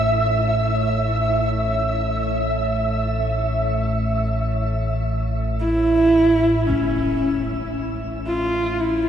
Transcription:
0.00 6.66 A1 medium
0.00 6.67 A2 medium
0.00 9.08 A3 medium
0.00 9.08 C#5 medium
0.00 6.69 E5 medium
0.00 9.08 E5 medium
5.60 6.68 E4 loud
6.67 9.08 A1 medium
6.67 9.08 A2 medium
6.67 7.73 C#4 medium
6.67 impact medium
8.27 8.82 F4 loud
8.80 9.08 E4 loud

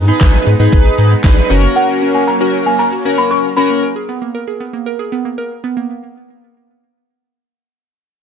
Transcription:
0.00 0.12 G#2 loud
0.00 1.46 G#3 medium
0.00 1.46 B3 medium
0.00 1.46 D#4 medium
0.00 1.46 B5 medium
0.08 0.20 B3 medium
0.08 0.50 D#4 medium
0.08 0.50 G#4 medium
0.08 0.51 B4 loud
0.08 shaker medium
0.21 0.38 G#1 loud
0.21 0.33 B4 loud
0.21 kick loud
0.21 snare medium
0.21 clap loud
0.21 closed hi-hat medium
0.21 shaker medium
0.34 0.46 G#4 medium
0.34 shaker medium
0.47 0.55 G#2 loud
0.47 0.59 D#4 medium
0.47 open hi-hat medium
0.47 shaker medium
0.59 0.68 G#2 loud
0.59 0.72 B3 medium
0.59 1.13 D#4 loud
0.59 1.13 G#4 medium
0.59 1.13 B4 loud
0.59 shaker medium
0.73 0.89 G#1 loud
0.73 0.85 B4 loud
0.73 kick loud
0.73 closed hi-hat medium
0.73 shaker medium
0.85 0.98 G#4 medium
0.85 shaker medium
0.98 1.15 G#2 loud
0.98 1.11 D#4 medium
0.98 open hi-hat medium
0.98 shaker medium
1.11 1.24 B3 medium
1.11 shaker medium
1.24 1.41 G#1 loud
1.24 1.50 D#4 medium
1.24 1.50 G#4 medium
1.24 1.36 B4 medium
1.24 1.50 B4 loud
1.24 kick loud
1.24 snare loud
1.24 clap loud
1.24 closed hi-hat medium
1.24 shaker medium
1.37 shaker medium
1.50 1.67 F#1 loud
1.50 3.81 F#3 medium
1.50 3.81 A#3 medium
1.50 2.24 C#4 loud
1.50 3.81 C#4 medium
1.50 1.62 C#4 medium
1.50 2.24 F#4 medium
1.50 2.24 A#4 loud
1.50 open hi-hat medium
1.50 shaker soft
1.63 1.75 A#3 medium
1.63 shaker medium
1.76 1.88 A#4 loud
1.76 2.16 F#5 loud
1.89 2.01 F#4 medium
2.02 2.14 C#4 medium
2.15 2.27 A#3 medium
2.15 2.28 G#5 medium
2.28 2.40 A#4 loud
2.28 2.64 A#5 loud
2.40 2.94 C#4 medium
2.40 2.94 F#4 medium
2.40 2.53 F#4 medium
2.40 2.94 A#4 medium
2.54 2.66 C#4 medium
2.66 2.79 A#3 medium
2.66 2.78 G#5 medium
2.79 2.92 A#4 loud
2.79 3.19 A#5 loud
2.92 3.05 F#4 medium
3.05 3.48 C#4 medium
3.05 3.18 C#4 medium
3.05 3.48 F#4 medium
3.05 3.48 A#4 medium
3.18 3.30 A#3 medium
3.18 3.31 B5 loud
3.31 3.43 A#4 medium
3.31 3.58 C#6 loud
3.57 3.83 C#4 medium
3.57 3.69 C#4 medium
3.57 3.83 F#4 medium
3.57 3.83 A#4 loud
3.57 5.60 B5 loud
3.70 3.82 A#3 medium
3.83 3.95 A#4 loud
3.96 4.08 G#4 medium
4.09 4.21 B3 medium
4.22 4.34 A#3 medium
4.35 4.47 A#4 medium
4.48 4.60 G#4 medium
4.60 4.73 B3 medium
4.73 4.86 A#3 medium
4.86 4.99 A#4 loud
4.99 5.11 G#4 medium
5.12 5.24 B3 medium
5.25 5.37 A#3 medium
5.38 5.50 A#4 medium
5.64 5.76 B3 medium
5.77 5.89 A#3 medium

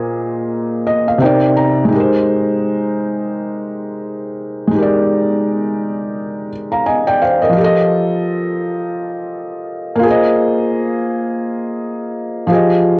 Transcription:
0.00 1.13 A#2 medium
0.00 1.15 A#3 medium
0.00 1.17 G#4 medium
0.00 1.19 C5 medium
0.00 0.85 D#5 medium
0.87 1.06 D#5 medium
1.08 1.20 F5 medium
1.18 1.90 C3 medium
1.18 1.91 C4 medium
1.18 1.87 D#4 medium
1.18 1.54 G5 medium
1.23 1.93 A#4 medium
1.23 1.94 D5 medium
1.57 1.89 A#5 medium
1.85 4.66 G#3 medium
1.85 4.68 D#4 medium
1.92 4.70 G4 medium
1.92 4.72 A#4 medium
2.00 4.74 C5 medium
4.68 7.49 G#3 medium
4.68 7.51 D#4 medium
4.75 7.53 G4 medium
4.75 6.49 A#4 medium
4.83 6.51 D5 medium
6.72 6.85 F5 soft
6.72 6.85 A#5 medium
6.86 7.06 D#5 medium
6.86 7.06 G#5 medium
7.07 7.21 D5 medium
7.07 7.20 G5 medium
7.22 7.41 C5 medium
7.22 7.41 F5 medium
7.42 7.76 A#4 medium
7.42 7.63 D#5 medium
7.49 9.96 F3 medium
7.49 9.97 F4 medium
7.57 9.99 G4 medium
7.57 10.01 A4 medium
7.64 10.03 D#5 medium
9.95 12.42 A#3 medium
9.95 12.44 F4 medium
10.03 12.46 G#4 medium
10.07 12.48 C5 medium
10.07 12.50 D#5 medium
12.47 12.99 F3 medium
12.47 12.99 F4 medium
12.47 12.99 G4 medium
12.52 12.99 G#4 medium
12.52 12.99 D#5 medium

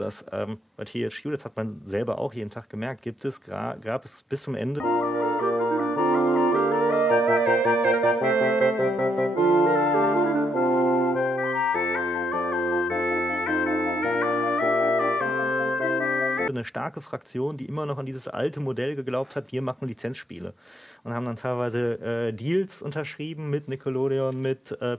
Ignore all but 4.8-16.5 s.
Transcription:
4.81 5.34 A#2 medium
4.81 5.40 D4 medium
4.81 4.96 F4 medium
4.81 5.05 F5 soft
4.81 5.02 A#5 medium
5.00 5.24 D5 soft
5.00 5.21 D6 soft
5.13 5.22 A#4 medium
5.20 5.41 A4 medium
5.20 5.41 F5 soft
5.20 5.41 A#5 soft
5.39 5.90 A#2 medium
5.39 5.96 A#3 medium
5.39 5.50 G4 medium
5.39 5.58 D5 soft
5.39 5.57 D6 soft
5.58 5.64 F4 medium
5.58 5.81 F5 soft
5.58 5.79 A#5 soft
5.71 5.75 D#4 medium
5.77 5.97 D4 medium
5.77 5.97 D5 soft
5.77 5.95 D6 soft
5.96 6.46 D3 medium
5.96 6.52 C4 medium
5.96 6.53 F4 medium
5.96 6.16 D5 medium
5.96 6.17 A#5 medium
6.15 6.38 F5 soft
6.15 6.35 D6 soft
6.34 6.57 D5 medium
6.34 6.53 A#5 soft
6.52 7.02 D3 medium
6.52 7.62 A#3 medium
6.52 6.73 G4 medium
6.52 6.73 F5 medium
6.52 6.69 D6 medium
6.70 6.83 A4 medium
6.70 6.94 D5 medium
6.70 6.91 A#5 soft
6.82 6.92 A#4 medium
6.89 7.11 D#5 medium
6.89 7.10 F5 medium
6.89 7.08 D6 medium
7.08 7.18 A#2 medium
7.08 7.29 D5 medium
7.08 7.19 G5 medium
7.08 7.14 A#5 medium
7.28 7.36 A#2 medium
7.28 7.39 E5 medium
7.28 7.38 G5 medium
7.28 7.34 A#5 medium
7.37 7.48 D5 medium
7.45 7.55 A#2 medium
7.45 7.67 C5 medium
7.45 7.57 G5 medium
7.45 7.51 A#5 medium
7.65 7.73 A#2 medium
7.65 8.21 A#3 medium
7.65 7.86 D5 medium
7.65 7.75 G5 medium
7.65 7.71 A#5 medium
7.84 7.93 A#2 medium
7.84 7.93 C5 loud
7.84 7.94 G5 medium
7.84 7.90 A#5 medium
7.93 7.98 A#4 medium
8.03 8.11 A#2 medium
8.03 8.12 D5 medium
8.03 8.13 G5 medium
8.03 8.09 A#5 medium
8.21 8.30 C3 medium
8.21 8.80 A3 medium
8.21 8.60 C5 loud
8.21 8.32 E5 medium
8.21 8.27 G5 medium
8.40 8.49 C3 medium
8.40 8.51 E5 medium
8.40 8.46 G5 medium
8.60 8.69 C3 medium
8.60 8.69 C5 medium
8.60 8.69 E5 medium
8.60 8.66 G5 medium
8.79 8.87 C3 medium
8.79 9.36 G3 medium
8.79 8.88 E5 medium
8.79 8.86 G5 medium
8.97 9.07 C3 medium
8.97 9.07 E5 medium
8.97 9.03 G5 medium
9.17 9.26 C3 medium
9.17 9.26 E5 medium
9.17 9.23 G5 medium
9.36 10.56 D3 medium
9.36 9.74 F3 medium
9.36 9.68 F4 medium
9.36 10.51 F5 medium
9.36 10.23 A5 medium
9.66 9.77 A#4 medium
9.76 9.96 A4 medium
9.94 10.56 A3 medium
9.94 10.14 G4 medium
10.15 10.27 F4 medium
10.25 10.34 E4 medium
10.34 10.43 D4 medium
10.53 11.14 C3 medium
10.53 11.45 C4 medium
10.53 11.13 F4 medium
10.53 11.14 F5 medium
10.53 11.13 A5 medium
11.13 11.54 C3 medium
11.13 11.34 C5 medium
11.13 11.45 G5 medium
11.37 11.77 G4 medium
11.43 11.53 C6 medium
11.54 11.73 A#5 soft
11.74 12.26 F2 soft
11.74 13.43 F4 medium
11.74 11.84 F4 soft
11.74 11.97 A4 medium
11.74 11.80 A5 soft
11.92 12.04 F4 soft
11.92 12.33 C5 medium
11.92 11.98 A5 soft
12.14 12.23 F4 soft
12.14 12.20 A5 soft
12.32 12.84 F2 soft
12.32 12.42 F4 soft
12.32 12.54 D5 medium
12.32 12.38 A5 soft
12.52 12.61 F4 soft
12.52 12.89 C5 medium
12.52 12.58 A5 soft
12.71 12.80 F4 soft
12.71 12.77 A5 soft
12.90 13.40 F2 medium
12.90 12.99 D#4 soft
12.90 13.48 A4 medium
12.90 12.97 F5 soft
13.10 13.19 D#4 soft
13.10 13.16 F5 soft
13.29 13.37 D#4 soft
13.29 13.35 F5 soft
13.46 13.97 F2 medium
13.46 14.07 D#4 medium
13.46 13.56 D#4 soft
13.46 13.65 C5 medium
13.46 13.53 F5 soft
13.66 13.76 D#4 soft
13.66 14.04 A4 medium
13.66 13.72 F5 soft
13.85 13.94 D#4 medium
13.85 13.91 F5 soft
14.03 14.54 A#2 medium
14.03 14.13 D4 medium
14.03 14.64 D4 medium
14.03 14.24 A#4 medium
14.03 14.10 F5 medium
14.22 14.33 D4 soft
14.22 14.60 D5 medium
14.22 14.30 F5 soft
14.41 14.52 D4 soft
14.41 14.47 F5 medium
14.59 15.13 A#2 medium
14.59 14.71 D4 medium
14.59 15.20 G4 medium
14.59 15.01 E5 medium
14.59 14.66 G5 medium
14.79 14.90 D4 medium
14.79 14.85 G5 soft
14.99 15.10 D4 soft
14.99 15.22 D5 medium
14.99 15.06 G5 soft
15.20 15.72 C3 medium
15.20 15.30 A3 medium
15.20 16.07 A4 medium
15.20 15.80 C5 medium
15.20 15.26 F5 medium
15.37 15.50 A3 soft
15.37 15.43 F5 soft
15.59 15.69 A3 soft
15.59 15.65 F5 soft
15.79 16.32 C3 medium
15.79 16.02 E4 medium
15.79 15.99 C5 medium
15.79 15.85 E5 soft
15.98 16.22 D4 medium
15.98 16.40 G4 medium
15.98 16.04 E5 soft
16.20 16.39 C4 soft
16.20 16.26 E5 soft
16.38 16.48 F2 medium
16.38 16.48 A3 soft
16.38 16.48 A4 medium
16.38 16.45 F5 soft

